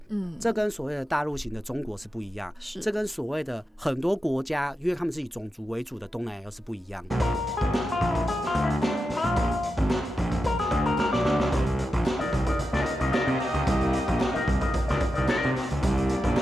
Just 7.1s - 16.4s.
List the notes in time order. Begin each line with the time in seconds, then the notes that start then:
7.20 A#1 A#4, kick, closed hi-hat, muted conga
7.34 closed hi-hat
7.47 closed hi-hat, muted conga
7.57 G#4, kick, closed hi-hat
7.62 G#1
7.74 snare, clap, high conga
7.89 F4, closed hi-hat
8.01 A#1, kick, closed hi-hat, low conga
8.11 E4
8.15 kick, closed hi-hat
8.27 G#4, closed hi-hat, muted conga
8.42 snare, closed hi-hat
8.47 F4
8.55 D2, closed hi-hat
8.64 E4
8.70 closed hi-hat
8.82 D4, snare, clap, high conga
8.97 closed hi-hat
9.10 muted picked electric bass stroke, snare, open hi-hat
9.17 F4
9.24 A#1, closed hi-hat, high conga
9.36 A#1, kick, closed hi-hat, muted conga
9.51 closed hi-hat
9.63 closed hi-hat
9.78 G#1, kick, closed hi-hat
9.90 snare, clap, high conga
10.05 closed hi-hat
10.18 A#1, kick, closed hi-hat
10.31 kick, closed hi-hat
10.44 A#4, kick, closed hi-hat, muted conga
10.59 G#4, snare, closed hi-hat
10.71 D2, kick, closed hi-hat
10.86 A#4, closed hi-hat
10.98 A#4, snare, clap, high conga
11.13 A#1 D5, snare
11.25 D2, snare
11.39 C#2, snare, high conga
11.52 C2, kick, closed hi-hat
11.66 closed hi-hat
11.79 closed hi-hat
11.93 A#1, kick, closed hi-hat
12.06 snare, clap
12.19 D#4 A#4 D5, muted picked electric bass stroke, closed hi-hat
12.33 C2, kick, closed hi-hat
12.46 D#4 A#4 D5, kick, closed hi-hat
12.59 A#3 G4 D#5, muted picked electric bass stroke, closed hi-hat
12.73 C#2 D#4 A#4 D#5, snare, closed hi-hat
12.86 closed hi-hat
13.00 C2 D#4 A#4 D#5, closed hi-hat
13.12 D#4 A#4 D5, snare, clap
13.27 C3, closed hi-hat
13.40 snare, open hi-hat
13.54 C#2, closed hi-hat
13.67 C2, kick, closed hi-hat
13.81 closed hi-hat
13.93 closed hi-hat
14.08 A#1, kick, closed hi-hat
14.20 snare, clap
14.34 D#4 A#4 D#5, muted picked electric bass stroke, closed hi-hat
14.48 C2, kick, closed hi-hat
14.61 D#4 A#4 D#5, kick, closed hi-hat
14.73 muted picked electric bass stroke, kick, closed hi-hat
14.88 C#2 D#4 A#4 D5, snare, closed hi-hat
15.00 kick, closed hi-hat
15.14 C2 D#4 A#4 D5, closed hi-hat
15.28 D#4 A#4 D5, snare, clap
15.43 C3, closed hi-hat
15.56 snare, open hi-hat
15.71 C#2, closed hi-hat
15.83 C2 A#3 G4 D5, kick, closed hi-hat, muted conga
15.97 closed hi-hat
16.09 closed hi-hat, muted conga
16.24 A#1, kick, closed hi-hat
16.36 snare, clap, high conga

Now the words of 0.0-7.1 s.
嗯，这跟所谓的大陆型的中国是不一样。是这跟所谓的很多国家，因为他们是以种族为主的东南亚又是不一样的。